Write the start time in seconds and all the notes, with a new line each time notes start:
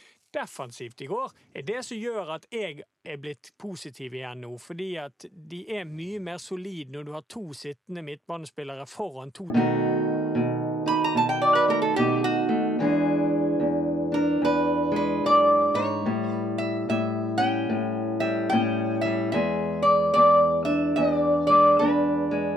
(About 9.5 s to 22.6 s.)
9.54 B2 D#3 A3 D#4 F#4
10.35 B2
10.86 D#4 B5
11.04 A#5
11.15 B2 A5
11.29 G5
11.42 D5
11.55 B4
11.68 A3 A#4
11.82 A4
11.96 B2 D#4 G4
12.24 F#4
12.49 A3
12.79 E2 E3 G#3 D4 G#4
13.60 E2
14.12 D4 A#4
14.42 E2 B4
14.92 G#3
14.96 B4
15.24 F#2 D5
15.74 G#2 C#5
16.06 A2 G3
16.31 B4
16.58 E5
16.89 A2 E5
17.38 C#4 G5
17.70 A2
18.20 G3 E5
18.50 A2 C#4 G5
19.01 G3 E5
19.32 E2 G#3 E5
19.82 D5
20.14 E2 D5
20.65 D4 E5
20.96 E2 D#5
21.16 D5
21.47 G#3 D5
21.79 E2 D4 B4
22.31 G#3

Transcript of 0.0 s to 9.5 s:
defensivt i går, er det som gjør at jeg er blitt positiv igjen nå. Fordi at de er mye mer solide når du har to sittende midtbanespillere foran to